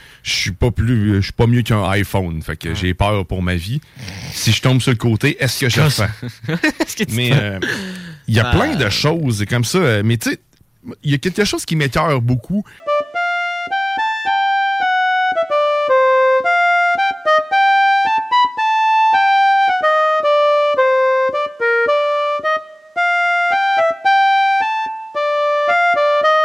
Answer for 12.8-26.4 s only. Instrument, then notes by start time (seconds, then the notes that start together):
bandoneon
12.87 D5
13.15 F5
13.71 G5
13.98 A5
14.26 G5
14.81 F#5
15.36 E5
15.51 D5
15.90 C5
16.45 F5
16.98 G5
17.26 D#5
17.52 G5
18.06 A5
18.32 B5
18.58 A5
19.14 G5
19.68 F#5
19.83 D#5
20.24 D5
20.77 C5
21.34 D5
21.61 A#4
21.88 D5
22.44 D#5
22.97 F5
23.51 G5
23.78 E5
24.05 G5
24.61 A5
25.15 D5
25.68 F5
25.96 D5
26.24 D#5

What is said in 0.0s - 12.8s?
je suis pas plus, je suis pas mieux qu'un iPhone. Fait que j'ai peur pour ma vie. Si je tombe sur le côté, est-ce que je le fais? mais euh, il y a Ah. plein de choses comme ça. euh, Mais tu sais, il y a quelque chose qui m'écœure beaucoup